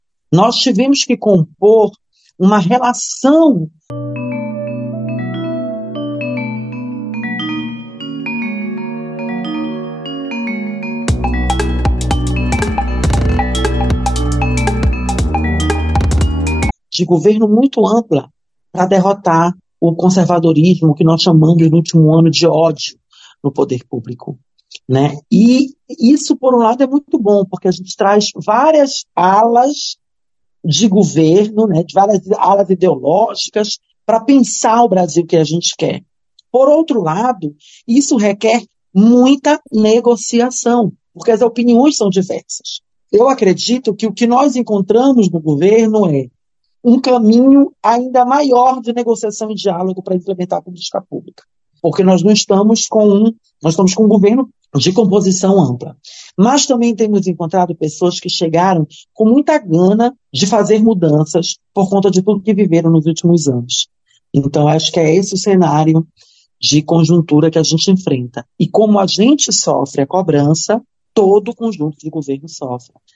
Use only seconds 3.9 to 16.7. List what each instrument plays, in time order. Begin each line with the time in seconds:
Already playing: ambient pad B2 A3 D4 B4
3.90 vibraphone D4, soft synth lead D5
4.16 vibraphone B3
4.32 vibraphone A3
4.67 vibraphone B3
4.93 soft synth lead E5
5.09 vibraphone B3
5.18 vibraphone F#3
5.34 vibraphone E4
5.44 vibraphone B3
5.95 vibraphone D4, soft synth lead D5
6.21 vibraphone B3
6.37 vibraphone A3
6.72 vibraphone B3
6.98 ambient pad D#3
7.14 vibraphone A#3, ambient pad A#3
7.21 vibraphone F#3, ambient pad F#4
7.37 vibraphone D#4, ambient pad C#5
7.49 vibraphone A#3
8.00 vibraphone C#4
8.26 vibraphone A#3
8.42 vibraphone G#3
8.77 vibraphone A#3
9.19 vibraphone A#3
9.29 vibraphone F#3
9.45 vibraphone D#4
9.54 vibraphone A#3
10.06 vibraphone C#4
10.31 vibraphone A#3
10.47 vibraphone G#3
10.83 vibraphone A#3
11.08 detuned saw bass B1, ambient pad B2, kick, closed hi-hat
11.24 vibraphone B3, ambient pad B3, high bongo
11.31 vibraphone F#3, ambient pad D5
11.50 vibraphone E4, closed hi-hat, high bongo
11.59 vibraphone B3, cross-stick, closed hi-hat
11.72 ambient pad A4
11.85 kick, high bongo
12.01 closed hi-hat
12.11 vibraphone D4, kick, closed hi-hat, high bongo
12.27 closed hi-hat
12.36 vibraphone B3
12.52 vibraphone A3, kick, closed hi-hat, high bongo
12.59 kick, cross-stick, closed hi-hat
12.67 kick
12.78 high bongo
12.88 vibraphone B3
13.04 kick, closed hi-hat
13.10 kick, closed hi-hat, high bongo
13.13 kick
13.17 kick
13.21 kick
13.25 vibraphone B3, kick
13.29 kick
13.32 kick
13.34 kick
13.37 vibraphone F#3, kick, high bongo
13.55 vibraphone E4, closed hi-hat
13.65 vibraphone B3, cross-stick, closed hi-hat
13.80 high bongo
13.90 kick
14.06 closed hi-hat, high bongo
14.16 vibraphone D4, closed hi-hat
14.32 closed hi-hat
14.42 vibraphone B3, high bongo
14.57 vibraphone A3, closed hi-hat
14.67 cross-stick, closed hi-hat, high bongo
14.83 kick
14.93 vibraphone B3
15.09 closed hi-hat, high bongo
15.18 detuned saw bass D#2, ambient pad D#3, kick, closed hi-hat
15.26 ambient pad C#4
15.34 vibraphone A#3, high bongo
15.44 vibraphone F#3
15.60 vibraphone D#4, closed hi-hat
15.70 vibraphone A#3, cross-stick, closed hi-hat, high bongo
15.75 high bongo
15.78 high bongo
15.89 ambient pad F#4
15.95 kick, high bongo
16.01 kick
16.04 kick
16.11 kick, closed hi-hat
16.18 vibraphone C#4, kick, closed hi-hat
16.21 kick
16.47 vibraphone A#3, closed hi-hat
16.58 ambient pad D#5
16.63 vibraphone G#3, kick, closed hi-hat, high bongo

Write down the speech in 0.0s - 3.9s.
Nós tivemos que compor uma relação